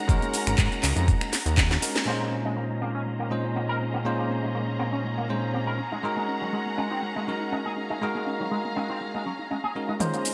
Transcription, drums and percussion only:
0.09 kick loud
0.09 closed hi-hat medium
0.09 shaker soft
0.22 closed hi-hat soft
0.22 shaker soft
0.34 open hi-hat loud
0.34 shaker medium
0.47 finger snap medium
0.47 closed hi-hat medium
0.47 shaker soft
0.58 kick loud
0.58 clap loud
0.58 closed hi-hat medium
0.58 shaker soft
0.72 closed hi-hat soft
0.72 shaker soft
0.83 clap medium
0.83 open hi-hat loud
0.83 shaker medium
0.97 closed hi-hat medium
0.97 shaker soft
1.08 kick loud
1.08 closed hi-hat medium
1.08 shaker soft
1.21 finger snap medium
1.21 closed hi-hat soft
1.21 shaker soft
1.33 snare medium
1.33 open hi-hat loud
1.33 shaker medium
1.46 closed hi-hat medium
1.46 shaker soft
1.58 kick loud
1.58 snare medium
1.58 clap loud
1.58 closed hi-hat medium
1.58 shaker soft
1.71 snare medium
1.71 closed hi-hat soft
1.71 shaker soft
1.82 open hi-hat loud
1.82 shaker medium
1.96 snare medium
1.96 closed hi-hat medium
1.96 shaker soft
10.00 closed hi-hat soft
10.00 mid tom soft
10.00 shaker soft
10.14 closed hi-hat soft
10.14 shaker soft
10.25 open hi-hat loud
10.25 shaker medium

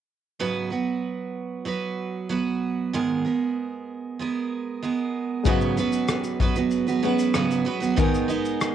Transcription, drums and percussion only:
5.45 kick loud
5.45 shaker medium
5.61 shaker soft
5.77 shaker soft
5.92 shaker soft
6.08 cross-stick loud
6.08 shaker medium
6.24 shaker soft
6.40 kick medium
6.56 shaker soft
6.71 shaker medium
6.88 shaker medium
7.19 shaker medium
7.34 cross-stick medium
7.34 shaker medium
7.51 shaker soft
7.83 shaker soft
7.98 kick loud
7.98 shaker medium
8.14 shaker soft
8.30 shaker soft
8.45 shaker soft
8.61 cross-stick loud
8.61 shaker medium

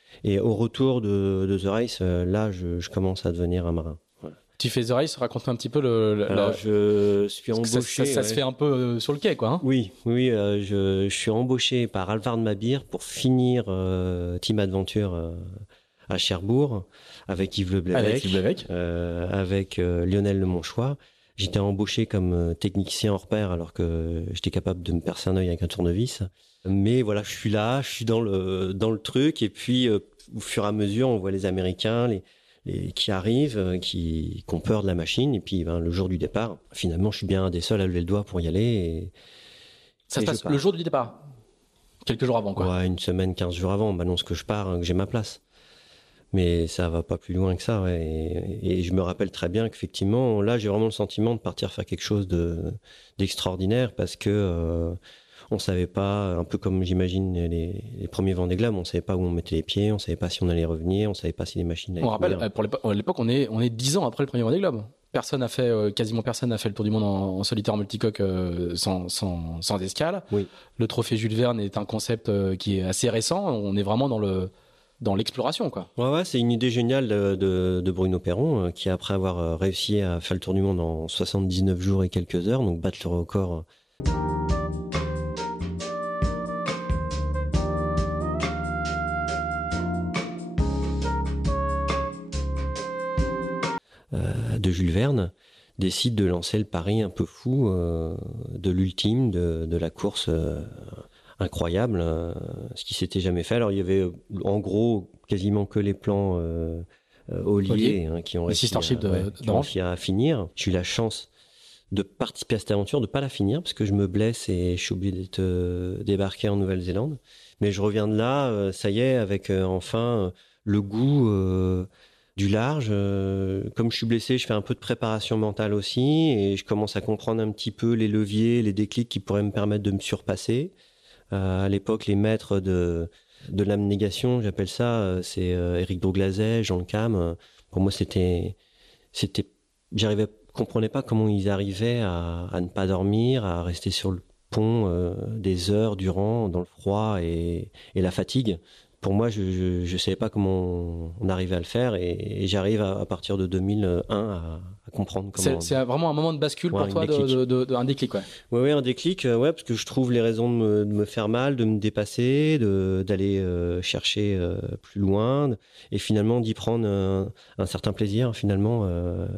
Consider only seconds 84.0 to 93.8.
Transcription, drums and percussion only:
84.04 kick loud
84.04 closed hi-hat medium
84.04 shaker medium
84.28 shaker soft
84.49 kick medium
84.49 closed hi-hat medium
84.49 shaker medium
84.73 shaker soft
84.92 finger snap medium
84.92 cross-stick medium
84.92 closed hi-hat medium
84.92 shaker medium
85.16 shaker soft
85.37 closed hi-hat medium
85.59 cross-stick soft
85.59 shaker soft
85.79 closed hi-hat medium
85.79 shaker medium
86.03 shaker soft
86.22 kick medium
86.22 closed hi-hat medium
86.22 shaker soft
86.46 shaker soft
86.66 finger snap medium
86.66 cross-stick loud
86.66 closed hi-hat medium
86.66 shaker medium
86.90 kick medium
86.90 shaker soft
87.10 closed hi-hat medium
87.10 shaker soft
87.34 shaker soft
87.53 kick loud
87.53 closed hi-hat medium
87.53 shaker medium
87.77 shaker soft
87.97 kick medium
87.97 closed hi-hat medium
87.97 shaker soft
88.21 shaker soft
88.40 finger snap medium
88.40 cross-stick loud
88.40 closed hi-hat medium
88.40 shaker medium
88.64 shaker soft
88.85 closed hi-hat medium
89.07 shaker soft
89.27 closed hi-hat medium
89.27 shaker medium
89.51 shaker soft
89.71 closed hi-hat medium
89.71 shaker soft
89.94 shaker soft
90.14 finger snap medium
90.14 cross-stick loud
90.14 closed hi-hat medium
90.14 shaker medium
90.38 shaker soft
90.58 kick loud
90.58 open hi-hat soft
90.58 shaker soft
90.82 cross-stick soft
90.82 shaker soft
91.01 closed hi-hat medium
91.01 shaker medium
91.25 cross-stick soft
91.25 shaker soft
91.44 kick medium
91.44 closed hi-hat medium
91.44 shaker medium
91.69 shaker soft
91.88 finger snap medium
91.88 cross-stick loud
91.88 closed hi-hat medium
91.88 shaker medium
92.13 shaker soft
92.32 closed hi-hat medium
92.56 cross-stick soft
92.56 shaker soft
92.76 closed hi-hat medium
92.76 shaker medium
92.99 shaker soft
93.18 kick medium
93.18 closed hi-hat medium
93.18 shaker soft
93.42 shaker soft
93.63 finger snap medium
93.63 cross-stick loud
93.63 closed hi-hat medium
93.63 shaker medium

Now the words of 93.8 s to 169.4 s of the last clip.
euh, de Jules Verne, décide de lancer le pari un peu fou euh, de l'ultime, de, de, la course euh, incroyable, ce qui s'était jamais fait. Alors il y avait en gros quasiment que les plans euh, hein, qui ont réussi, à, à finir. J'ai eu la chance de participer à cette aventure, de pas la finir parce que je me blesse et je suis obligé d'être débarqué en Nouvelle-Zélande. Mais je reviens de là, ça y est, avec enfin le goût du large. Euh, comme je suis blessé, je fais un peu de préparation mentale aussi et je commence à comprendre un petit peu les leviers, les déclics qui pourraient me permettre de me surpasser. Euh, à l'époque, les maîtres de de l'abnégation, j'appelle ça, euh, c'est euh, Éric Douglaset, Jean Cam. Pour moi, c'était c'était j'arrivais comprenais pas comment ils arrivaient à, ne pas dormir, à rester sur le pont des heures durant dans le froid et la fatigue pour moi, je, je savais pas comment on arrivait à le faire et, j'arrive à, partir de 2001 à, à comprendre comment. C'est vraiment un moment de bascule pour toi, de, de, de, un déclic, ouais. Ouais, ouais, un déclic, euh, ouais, parce que je trouve les raisons de me, de me faire mal, de me dépasser, de d'aller euh, chercher euh, plus loin et finalement d'y prendre un, un, certain plaisir, finalement,